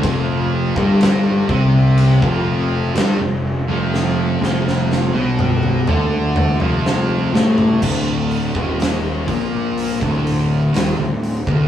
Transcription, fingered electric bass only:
\new Staff \with { instrumentName = "Fingered electric bass" } { \clef bass \time 4/4 \key f \lydian \tempo 4 = 62 f,,8. g,,8. c,8. f,,8. g,,16 f,,8 f,,16~ | f,,8 f,,8. b,,8. d,8. f,,8. a,,8 | d,,8. ees,,8. bes,,8. d,,8. ees,,16 d,,8 d,,16 | }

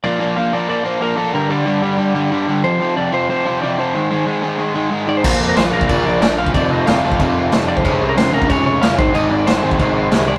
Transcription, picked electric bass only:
\new Staff \with { instrumentName = "Picked electric bass" } { \clef bass \time 4/4 \key bes \major \tempo 4 = 185 r1 | r1 | r1 | r1 |
bes,,8 f,8 bes,,8 bes,,8 bes,,8 bes,,8 bes,,4 | f,,8 f,,8 f,,8 f,,8 f,,4 f,,4 | f,,8 c,8 f,,8 f,,8 f,,8 f,,8 f,,8 aes,,8 | aes,,8 aes,,8 aes,,8 aes,,8 aes,,4 c,4 | }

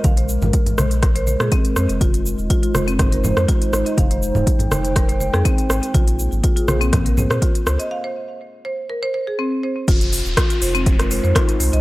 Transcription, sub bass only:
\new Staff \with { instrumentName = "Sub bass" } { \clef bass \time 4/4 \key f \minor \tempo 4 = 122 bes,,8. aes,,16 r8 bes,,4~ bes,,16 bes,16 r8 f,16 f,,16 | f,,8. ees,,16 r8 f,,4~ f,,16 f,16 r8 aes,,16 r16 | f,,8. ees,,16 r8 f,,4~ f,,16 f,16 r8 aes,,16 r16 | bes,,8. aes,,16 r8 bes,,4~ bes,,16 bes,16 r8 des,16 r16 |
r1 | f,,8. ees,,16 r8 f,,4~ f,,16 f,16 r8 c,16 c,16 | }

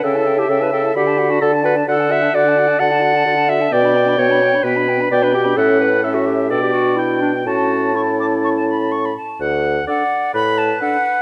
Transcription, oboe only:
\new Staff \with { instrumentName = "Oboe" } { \time 4/4 \key d \major \tempo 4 = 129 e''2 b''4 a''4 | fis''4 fis''4 a''4. r8 | g''2 b''4 g''4 | fis''4 e''4 d''4 g''4 |
a''2.~ a''8 r8 | fis''4 d''4 b'2 | }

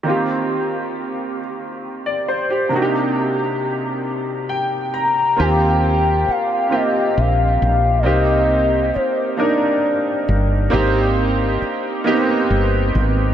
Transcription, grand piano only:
\new Staff \with { instrumentName = "Grand piano" } { \time 6/8 \key ees \major \tempo 4. = 45 << { r2 r16 d''16 c''16 g'16~ | g'16 r4. r16 g''8 bes''8 | r2. | r2. |
r2. | } \\ { <ees bes c' f' g'>2. | <c bes d' ees' ges' g'>2. | <bes c' f' g'>4 r8 <bes c' f' g'>4 r8 | <bes c' ees' g'>4 r8 <bes d' ees' bes'>4 r8 |
<bes c' ees' g'>4 r8 <bes ces' c' ees' g'>4 r8 | } >> }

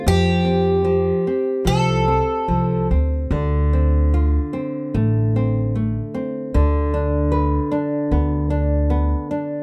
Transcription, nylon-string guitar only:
\new Staff \with { instrumentName = "Nylon-string guitar" } { \time 4/4 \key f \major \tempo 4 = 75 f8 c'8 f8 c'8 f8 c'8 f8 c'8 | d8 c'8 f'8 c'8 a8 c'8 a8 c'8 | d8 d'8 b'8 d'8 b8 d'8 b8 d'8 | }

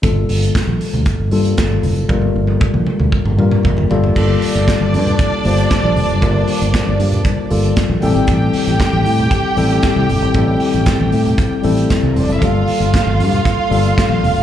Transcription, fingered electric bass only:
\new Staff \with { instrumentName = "Fingered electric bass" } { \clef bass \time 4/4 \key g \dorian \tempo 4 = 116 g,,8 g,,8 r16 bes,,16 r16 d,16 r16 g,,16 g,8 g,,8 fis,,8 | g,,8 g,,8 r16 bes,,16 r16 d,16 r16 g,,16 g,8 g,,8 g,,8 | g,,8 r16 g,,16 r16 g,,16 g,8 r8 g,,8 r16 bes,,16 f,,16 fis,,16 | g,,8 r16 g,,16 r16 g,,16 g,8 r8 g,,8 r16 bes,,16 a,,16 aes,,16 |
a,,8 r16 a,,16 r16 a,,16 a,8 r8 a,,8 r16 c,16 g,,16 aes,,16 | a,,8 r16 a,,16 r16 a,,16 a,8 r8 a,,8 r16 c,16 f,,16 fis,,16 | g,,8 r16 g,,16 r16 g,,16 g,8 r8 g,,8 r16 bes,,16 f,,16 fis,,16 | }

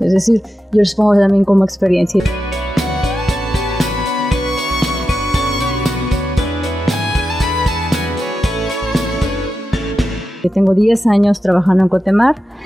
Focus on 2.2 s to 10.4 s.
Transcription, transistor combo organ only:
\new Staff \with { instrumentName = "Transistor combo organ" } { \time 4/4 \key b \minor \tempo 4 = 116 <d' fis' b' cis''>1~ | <d' fis' b' cis''>1 | <d' e' gis' b'>1 | <cis' e' a' cis''>2 r2 | }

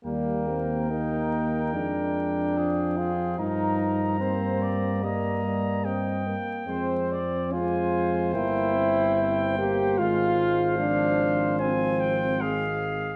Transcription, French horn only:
\new Staff \with { instrumentName = "French horn" } { \time 4/4 \key ees \major \tempo 4 = 73 bes4 ees'4 d'4. f'8 | ees'4 c'4 bes4. r8 | c'4 f'4 e'4. g'8 | f'4 d'4 c'4. r8 | }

